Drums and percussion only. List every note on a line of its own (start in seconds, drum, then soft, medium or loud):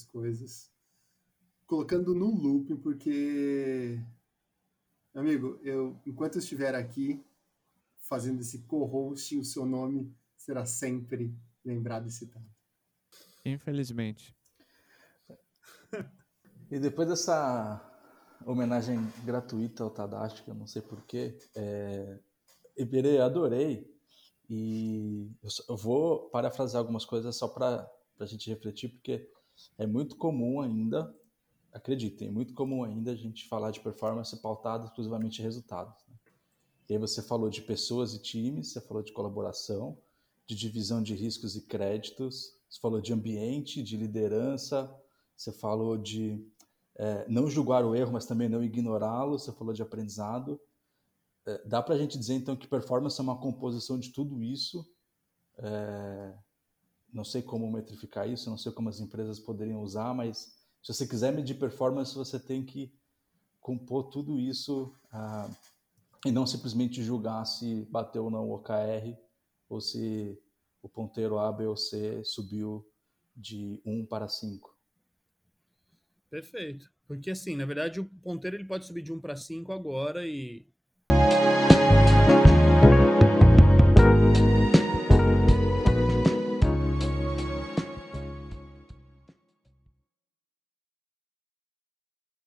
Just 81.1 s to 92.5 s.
81.31 closed hi-hat medium
81.70 snare loud
81.70 closed hi-hat loud
82.07 closed hi-hat medium
82.28 snare soft
82.45 kick medium
82.45 snare medium
82.83 high tom medium
83.21 mid tom medium
83.41 mid tom medium
83.58 floor tom loud
83.79 floor tom medium
83.97 kick loud
83.97 closed hi-hat medium
84.35 closed hi-hat medium
84.74 snare loud
84.74 closed hi-hat loud
85.11 kick medium
85.11 closed hi-hat medium
85.48 kick medium
85.48 closed hi-hat medium
85.86 kick medium
85.86 closed hi-hat medium
86.09 snare soft
86.25 snare loud
86.25 closed hi-hat medium
86.62 kick loud
86.62 closed hi-hat medium
87.01 closed hi-hat medium
87.38 closed hi-hat medium
87.77 snare loud
87.77 closed hi-hat medium
88.14 closed hi-hat medium
88.51 kick medium
88.51 closed hi-hat medium
88.89 kick medium
88.89 closed hi-hat medium
89.28 snare loud
89.28 closed hi-hat medium
89.49 closed hi-hat medium
89.65 closed hi-hat medium
89.86 kick medium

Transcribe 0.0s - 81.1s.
coisas, colocando no looping, porque, meu amigo, eu, enquanto eu estiver aqui, fazendo esse co-hosting, o seu nome será sempre lembrado e citado. Infelizmente. E depois dessa homenagem gratuita ao Tadashi, que eu não sei porquê, é... Iberê, adorei. E eu vou parafrasear algumas coisas só para a gente refletir, porque é muito comum ainda, acreditem, é muito comum ainda a gente falar de performance pautada exclusivamente em resultados. Né? E aí você falou de pessoas e times, você falou de colaboração, de divisão de riscos e créditos, você falou de ambiente, de liderança, você falou de é, não julgar o erro, mas também não ignorá-lo. Você falou de aprendizado. É, dá para a gente dizer então que performance é uma composição de tudo isso. É, não sei como metrificar isso, não sei como as empresas poderiam usar, mas se você quiser medir performance, você tem que compor tudo isso ah, e não simplesmente julgar se bateu ou não o OKR ou se o ponteiro A, B ou C subiu de 1 para 5. Perfeito. Porque assim, na verdade, o ponteiro ele pode subir de 1 para 5 agora e,